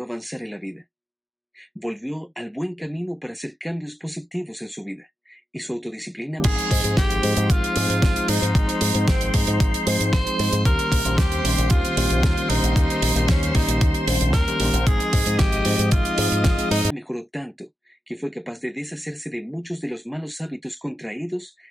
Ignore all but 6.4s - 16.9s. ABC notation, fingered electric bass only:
X:1
M:4/4
L:1/16
Q:1/4=114
K:Ab
V:1 name="Fingered electric bass" clef=bass
A,,, z A,, A,, A,,,2 A,, A,, A,,, z A,, A,, A,,, z A,, A,, | A,,, z A,, A,, A,,,2 A,, A,, A,,, z A,, A,, A,,, z A,, A,, | E,, z B,,, B,,, E,,2 B,,, B,,, E,, z B,,, B,,, E,, z B,,, B,,, | E,, z B,,, B,,, E,,2 B,,, B,,, E,, z B,,, B,,, E,, z B,,, B,,, |
z2 A,, A,, A,,,2 A,, A,, A,,, z A,, A,, A,,, z A,, A,, |]